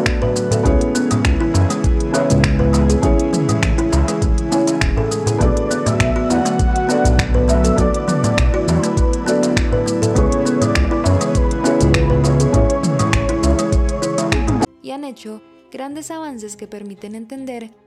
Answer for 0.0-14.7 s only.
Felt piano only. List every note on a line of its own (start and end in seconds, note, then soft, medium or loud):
0.00 0.63 B3 medium
0.00 0.68 D4 medium
0.00 0.67 F#4 medium
0.00 0.67 A4 medium
0.00 0.67 D5 loud
0.63 2.09 B3 loud
0.63 2.10 C#4 medium
0.63 2.10 E4 medium
0.63 2.11 G#4 medium
0.63 2.11 C#5 loud
2.11 2.98 B3 medium
2.11 2.99 C#4 medium
2.11 2.99 E4 medium
2.11 3.00 G#4 medium
2.15 3.00 C#5 medium
3.02 4.48 C#4 medium
3.02 4.48 E4 medium
3.02 4.49 G#4 medium
3.02 4.49 C#5 loud
4.51 5.37 C#4 medium
4.51 5.37 E4 medium
4.51 5.38 C#5 medium
4.51 5.38 G#5 medium
5.38 6.85 B3 medium
5.38 6.85 D4 medium
5.38 6.86 F#4 medium
5.38 6.86 A4 medium
5.38 6.87 D5 loud
6.87 7.74 B3 medium
6.87 7.74 D4 medium
6.87 7.75 F#4 medium
6.87 7.75 A4 medium
6.91 7.76 D5 medium
7.76 9.22 B3 medium
7.76 9.23 D4 medium
7.76 9.23 F#4 medium
7.76 9.24 A4 medium
7.76 9.24 D5 loud
9.25 10.11 B3 medium
9.25 10.12 D4 medium
9.25 10.12 F#4 medium
9.25 10.13 A4 medium
9.29 10.14 D5 medium
10.14 11.61 C#3 medium
10.14 11.60 B3 medium
10.14 11.61 E4 medium
10.14 11.62 G#4 medium
10.14 11.62 B4 loud
11.63 12.49 B3 medium
11.63 12.50 C#4 medium
11.63 12.50 E4 medium
11.63 12.51 G#4 medium
11.67 12.51 C#5 medium
12.52 13.98 C#4 medium
12.52 13.99 E4 medium
12.52 13.99 G#4 medium
12.52 14.00 C#5 loud
14.60 14.65 A3 loud
14.60 14.65 C#4 medium
14.60 14.65 E4 medium
14.60 14.65 G#4 medium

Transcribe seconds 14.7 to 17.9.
y han hecho grandes avances que permiten entender